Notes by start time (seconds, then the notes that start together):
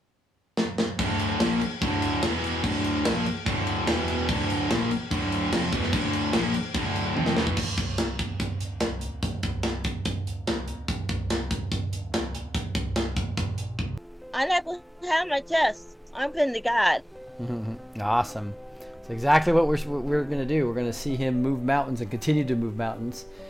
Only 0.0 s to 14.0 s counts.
0.57 snare
0.78 snare
0.99 D1 D2 A2 D3, kick, crash
1.19 crash
1.40 A#1 A#2 F3 A#3, snare, crash
1.61 muted distorted electric guitar stroke, muted overdriven electric guitar stroke, muted picked electric bass stroke, crash
1.82 D1 D2 A2 D3, kick, crash
2.02 crash
2.22 E1 E2 B2 E3, snare, crash
2.44 crash
2.64 D1 D2 A2 D3, kick, crash
2.84 crash
3.04 A#1 A#2 F3 A#3, snare, crash
3.26 muted picked electric bass stroke, muted distorted electric guitar stroke, muted overdriven electric guitar stroke, crash
3.46 D1 D2 A2 D3, kick, crash
3.67 crash
3.87 E1 E2 B2 E3, snare, crash
4.08 crash
4.28 D1 D2 A2 D3, kick, crash
4.50 crash
4.70 A#1 A#2 F3 A#3, snare, crash
4.90 muted picked electric bass stroke, muted overdriven electric guitar stroke, muted distorted electric guitar stroke, crash
5.11 D1 D2 A2 D3, kick, crash
5.32 crash
5.51 F1 F2 C3 F3, snare, crash
5.72 E1 E2 B2 E3, kick, crash
5.83 snare
5.93 D1 D2 A2 D3, kick, crash
6.13 crash
6.33 A#1 A#2 F3 A#3, snare, crash
6.53 muted picked electric bass stroke, muted overdriven electric guitar stroke, muted distorted electric guitar stroke, crash
6.74 D1 D2 A2 D3, kick, crash
6.96 crash
7.14 F1 F2 C3 F3, high tom
7.26 snare
7.35 E1 E2 B2 E3, snare
7.47 kick
7.57 D1, kick, crash
7.77 C2, kick, closed hi-hat
7.98 snare, closed hi-hat
8.19 D1, kick, closed hi-hat
8.40 D1, kick, closed hi-hat
8.60 D1, closed hi-hat
8.80 C2, snare, closed hi-hat
9.01 D1, closed hi-hat
9.23 D1, kick, closed hi-hat
9.43 C2, kick, closed hi-hat
9.63 snare, closed hi-hat
9.84 D1, kick, closed hi-hat
10.05 D1, kick, closed hi-hat
10.26 D1, closed hi-hat
10.46 C2, snare, closed hi-hat
10.67 D1, closed hi-hat
10.88 D1, kick, closed hi-hat
11.09 C2, kick, closed hi-hat
11.30 snare, closed hi-hat
11.50 D1, kick, closed hi-hat
11.71 D1, kick, closed hi-hat
11.92 D1, closed hi-hat
12.12 C2, snare, closed hi-hat
12.33 D1, closed hi-hat
12.54 D1, kick, closed hi-hat
12.75 C2, kick, closed hi-hat
12.96 snare, closed hi-hat
13.16 D1, kick, closed hi-hat
13.37 A#1, kick, closed hi-hat
13.58 closed hi-hat
13.79 C2, kick